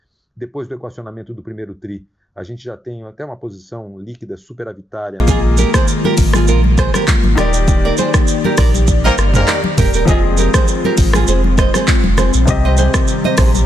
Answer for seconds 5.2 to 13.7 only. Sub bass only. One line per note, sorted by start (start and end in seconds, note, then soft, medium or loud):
5.20 5.65 A#1 loud
6.18 6.49 G#1 loud
6.48 6.88 A#1 loud
7.24 7.36 G#1 medium
7.38 7.90 D#1 loud
8.58 9.10 A#1 medium
9.18 9.44 G1 medium
9.78 10.04 D#1 loud
10.08 10.48 F1 loud
10.98 11.24 G#1 loud
11.28 11.68 F1 loud
12.04 12.31 F1 loud
12.34 12.46 A#1 medium
12.48 12.88 C2 loud
13.38 13.66 A#1 medium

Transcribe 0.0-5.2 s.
Depois do equacionamento do primeiro TRI, a gente já tem até uma posição líquida superavitária